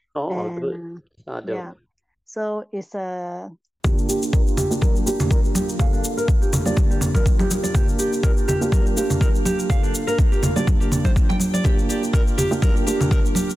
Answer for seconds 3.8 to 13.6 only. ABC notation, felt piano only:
X:1
M:4/4
L:1/16
Q:"Swing 16ths" 1/4=123
K:Gm
V:1 name="Felt piano"
[B,DFG]6- [B,DFG] [B,DFG]3 [B,DFG]6 | [B,DFA]6- [B,DFA] [B,DFG]8- [B,DFG] | [B,DFG]6- [B,DFG] [B,DFG]3 [B,DFG]6 | [B,DA]6- [B,DA] [B,DFG]8- [B,DFG] |
[B,DFG]6- [B,DFG] [B,DFG]3 [B,DFG]6 |]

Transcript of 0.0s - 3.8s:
Oh, and good. uh, yeah. So it's a,